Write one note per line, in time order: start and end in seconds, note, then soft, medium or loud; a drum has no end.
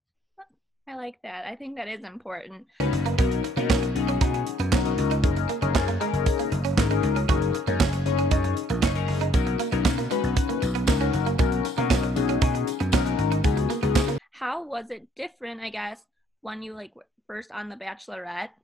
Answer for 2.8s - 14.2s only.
2.80 2.89 C#4 medium
2.80 3.06 C#4 medium
2.80 3.07 D#4 medium
2.80 3.07 F#4 medium
2.80 3.07 B4 loud
2.80 closed hi-hat medium
2.92 3.14 F#1 medium
2.92 muted clean electric guitar stroke soft
2.92 closed hi-hat medium
3.06 3.15 A#3 medium
3.06 closed hi-hat medium
3.18 3.39 B1 loud
3.18 3.28 B3 loud
3.18 3.45 C#4 medium
3.18 3.45 D#4 medium
3.18 3.45 F#4 medium
3.18 3.45 A#4 medium
3.18 kick loud
3.18 closed hi-hat medium
3.31 closed hi-hat soft
3.44 muted clean electric guitar stroke soft
3.44 closed hi-hat medium
3.56 3.67 B2 loud
3.56 3.66 A#3 medium
3.56 3.83 C#4 medium
3.56 3.84 D#4 medium
3.56 3.84 F#4 medium
3.56 3.84 A#4 medium
3.56 closed hi-hat medium
3.70 3.91 B1 loud
3.70 3.79 C#4 medium
3.70 kick loud
3.70 snare loud
3.70 clap medium
3.83 muted clean electric guitar stroke soft
3.83 closed hi-hat medium
3.95 4.16 B1 loud
3.95 4.49 C#4 medium
3.95 4.49 D#4 medium
3.95 4.49 F#4 medium
3.95 4.49 G#4 medium
3.95 closed hi-hat medium
4.08 4.17 C#4 loud
4.08 closed hi-hat soft
4.21 4.42 B2 loud
4.21 4.30 D#4 medium
4.21 kick loud
4.21 closed hi-hat loud
4.34 muted clean electric guitar stroke soft
4.34 closed hi-hat medium
4.47 closed hi-hat medium
4.59 4.70 F#2 medium
4.59 4.69 B3 medium
4.59 closed hi-hat medium
4.72 4.93 B1 loud
4.72 4.81 C#4 medium
4.72 4.82 C#4 medium
4.72 4.81 D#4 medium
4.72 4.81 F#4 medium
4.72 4.82 A#4 medium
4.72 kick loud
4.72 snare loud
4.72 clap medium
4.84 5.12 C#4 medium
4.84 5.12 D#4 medium
4.84 5.12 F#4 medium
4.84 5.12 A#4 loud
4.84 closed hi-hat medium
4.98 5.25 C#2 loud
4.98 muted clean electric guitar stroke soft
4.98 closed hi-hat medium
5.11 5.20 D#4 medium
5.11 closed hi-hat medium
5.23 5.45 F#1 loud
5.23 5.50 C#4 medium
5.23 5.50 D#4 medium
5.23 5.50 G#4 medium
5.23 5.51 A#4 medium
5.23 kick loud
5.23 closed hi-hat medium
5.36 muted clean electric guitar stroke soft
5.36 closed hi-hat medium
5.49 5.58 A#3 medium
5.49 closed hi-hat medium
5.62 5.72 F#1 loud
5.62 5.89 C#4 medium
5.62 5.71 C#4 medium
5.62 5.89 D#4 medium
5.62 5.89 G#4 medium
5.62 5.89 A#4 medium
5.62 closed hi-hat medium
5.75 5.96 F#2 loud
5.75 muted clean electric guitar stroke soft
5.75 kick loud
5.75 snare loud
5.75 clap medium
5.88 5.97 A#3 medium
5.88 closed hi-hat medium
6.00 6.10 G#3 medium
6.00 6.54 C#4 medium
6.00 6.54 D#4 medium
6.00 6.54 G#4 medium
6.00 6.54 A#4 loud
6.00 closed hi-hat medium
6.13 6.24 F#1 medium
6.13 closed hi-hat soft
6.26 kick loud
6.26 closed hi-hat loud
6.39 6.48 A#3 medium
6.39 closed hi-hat medium
6.52 6.73 F#1 medium
6.52 muted clean electric guitar stroke soft
6.52 closed hi-hat medium
6.65 6.74 C#4 medium
6.65 closed hi-hat medium
6.77 6.98 G#1 medium
6.77 6.86 C#4 medium
6.77 6.86 D#4 medium
6.77 6.86 G#4 medium
6.77 6.87 A#4 medium
6.77 kick loud
6.77 snare loud
6.77 clap medium
6.90 7.17 C#4 medium
6.90 7.17 D#4 medium
6.90 7.00 D#4 medium
6.90 7.17 G#4 medium
6.90 7.17 A#4 loud
6.90 closed hi-hat medium
7.03 7.24 C#2 medium
7.03 muted clean electric guitar stroke soft
7.03 closed hi-hat medium
7.16 7.25 C#4 medium
7.16 closed hi-hat medium
7.28 7.50 F#1 loud
7.28 7.55 C#4 medium
7.28 7.55 D#4 medium
7.28 7.38 F#4 loud
7.28 7.56 G#4 medium
7.28 7.56 A#4 medium
7.28 kick loud
7.28 closed hi-hat medium
7.42 closed hi-hat soft
7.55 muted clean electric guitar stroke soft
7.55 closed hi-hat medium
7.67 7.78 F#2 loud
7.67 7.76 A#3 medium
7.67 7.94 C#4 medium
7.67 7.94 D#4 medium
7.67 7.94 G#4 medium
7.67 7.94 C#5 loud
7.67 closed hi-hat soft
7.80 8.01 F#1 medium
7.80 7.89 C#4 medium
7.80 kick loud
7.80 snare loud
7.80 clap medium
7.93 muted clean electric guitar stroke soft
7.93 closed hi-hat medium
8.05 8.27 F#1 loud
8.05 8.59 C#4 medium
8.05 8.59 D#4 medium
8.05 8.59 G#4 medium
8.05 8.59 C#5 loud
8.05 closed hi-hat medium
8.19 8.28 C#4 medium
8.19 closed hi-hat soft
8.31 8.52 F#2 loud
8.31 8.40 D#4 medium
8.31 kick loud
8.31 closed hi-hat loud
8.44 muted clean electric guitar stroke soft
8.44 closed hi-hat medium
8.57 closed hi-hat medium
8.70 8.80 A#1 medium
8.70 8.79 A#3 medium
8.70 closed hi-hat medium
8.82 9.04 F#1 loud
8.82 8.91 C#4 medium
8.82 8.92 C#4 medium
8.82 8.91 D#4 medium
8.82 8.92 G#4 medium
8.82 8.92 C#5 loud
8.82 kick loud
8.82 snare loud
8.82 clap loud
8.95 9.22 C#4 medium
8.95 9.22 D#4 medium
8.95 9.22 G#4 medium
8.95 9.22 A#4 loud
8.95 closed hi-hat medium
9.08 9.29 F#1 medium
9.08 muted clean electric guitar stroke soft
9.08 open hi-hat medium
9.21 9.30 D#4 medium
9.21 closed hi-hat medium
9.34 9.55 B1 loud
9.34 9.61 C#4 medium
9.34 9.61 D#4 medium
9.34 9.61 F#4 medium
9.34 9.61 A#4 medium
9.34 kick loud
9.34 closed hi-hat medium
9.34 tambourine medium
9.47 muted clean electric guitar stroke soft
9.47 closed hi-hat soft
9.59 9.68 A#3 medium
9.59 closed hi-hat medium
9.59 tambourine medium
9.72 9.83 B1 medium
9.72 9.81 B3 medium
9.72 9.99 C#4 medium
9.72 9.99 D#4 medium
9.72 9.99 F#4 medium
9.72 9.99 A#4 medium
9.72 closed hi-hat medium
9.85 10.06 B2 loud
9.85 muted clean electric guitar stroke soft
9.85 kick loud
9.85 snare loud
9.85 clap medium
9.85 tambourine medium
9.98 10.07 A#3 medium
9.98 closed hi-hat medium
10.11 10.20 G#3 medium
10.11 10.64 C#4 medium
10.11 10.64 D#4 medium
10.11 10.64 F#4 medium
10.11 10.65 B4 loud
10.11 closed hi-hat medium
10.11 tambourine medium
10.24 10.34 B1 medium
10.24 closed hi-hat soft
10.36 kick loud
10.36 closed hi-hat loud
10.36 tambourine soft
10.49 10.58 A#3 medium
10.49 closed hi-hat medium
10.62 10.83 B1 loud
10.62 muted clean electric guitar stroke soft
10.62 closed hi-hat medium
10.62 tambourine medium
10.75 10.84 B3 medium
10.75 closed hi-hat medium
10.87 11.09 C#2 medium
10.87 10.96 C#4 loud
10.87 10.97 D#4 medium
10.87 10.97 F#4 medium
10.87 10.97 A#4 loud
10.87 kick loud
10.87 snare loud
10.87 clap loud
10.87 tambourine medium
11.00 11.27 C#4 loud
11.00 11.10 C#4 medium
11.00 11.27 D#4 medium
11.00 11.27 F#4 medium
11.00 11.28 A#4 loud
11.00 closed hi-hat medium
11.13 11.35 F#1 medium
11.13 muted clean electric guitar stroke soft
11.13 closed hi-hat medium
11.13 tambourine soft
11.26 11.35 A#3 medium
11.26 closed hi-hat medium
11.39 11.60 B1 loud
11.39 11.48 B3 loud
11.39 11.66 C#4 medium
11.39 11.66 D#4 medium
11.39 11.66 F#4 medium
11.39 11.66 A#4 medium
11.39 kick loud
11.39 closed hi-hat medium
11.39 tambourine medium
11.52 closed hi-hat soft
11.65 muted clean electric guitar stroke soft
11.65 closed hi-hat medium
11.65 tambourine medium
11.77 11.88 B2 loud
11.77 11.87 A#3 medium
11.77 12.04 C#4 medium
11.77 12.04 D#4 medium
11.77 12.04 F#4 medium
11.77 12.05 A#4 medium
11.77 closed hi-hat medium
11.90 12.11 B1 medium
11.90 12.00 C#4 medium
11.90 kick loud
11.90 snare loud
11.90 clap medium
11.90 tambourine medium
12.03 muted clean electric guitar stroke soft
12.03 closed hi-hat medium
12.16 12.37 B1 medium
12.16 12.69 C#4 medium
12.16 12.69 D#4 medium
12.16 12.70 F#4 medium
12.16 12.70 G#4 medium
12.16 closed hi-hat medium
12.16 tambourine medium
12.29 12.38 C#4 medium
12.29 closed hi-hat soft
12.42 12.63 B2 loud
12.42 12.51 D#4 medium
12.42 kick loud
12.42 closed hi-hat loud
12.55 muted clean electric guitar stroke soft
12.55 closed hi-hat medium
12.67 closed hi-hat medium
12.67 tambourine medium
12.80 12.91 F#2 medium
12.80 12.89 B3 medium
12.80 closed hi-hat medium
12.92 13.14 B1 loud
12.92 13.02 C#4 medium
12.92 13.02 D#4 medium
12.92 13.02 F#4 medium
12.92 13.02 A#4 loud
12.92 kick loud
12.92 snare loud
12.92 clap medium
12.92 tambourine loud
13.05 13.32 C#4 medium
13.05 13.32 D#4 medium
13.05 13.33 F#4 medium
13.05 13.33 A#4 loud
13.05 closed hi-hat medium
13.19 13.39 G#1 medium
13.19 muted clean electric guitar stroke soft
13.19 closed hi-hat medium
13.32 13.41 D#4 medium
13.32 closed hi-hat medium
13.44 13.65 C#2 loud
13.44 13.71 B3 medium
13.44 13.71 D#4 medium
13.44 13.71 F#4 medium
13.44 13.71 G#4 medium
13.44 kick loud
13.44 closed hi-hat medium
13.44 tambourine medium
13.57 muted clean electric guitar stroke soft
13.57 closed hi-hat medium
13.70 13.79 A#3 medium
13.70 closed hi-hat medium
13.70 tambourine medium
13.82 13.93 C#2 loud
13.82 14.09 B3 medium
13.82 13.92 B3 medium
13.82 14.09 D#4 medium
13.82 14.09 F#4 medium
13.82 14.10 G#4 medium
13.82 closed hi-hat medium
13.95 14.16 C#3 loud
13.95 muted clean electric guitar stroke soft
13.95 kick loud
13.95 snare loud
13.95 clap medium
13.95 tambourine medium
14.08 14.17 A#3 medium
14.08 closed hi-hat medium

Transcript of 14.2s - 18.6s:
How was it different, I guess, when you like first on The Bachelorette?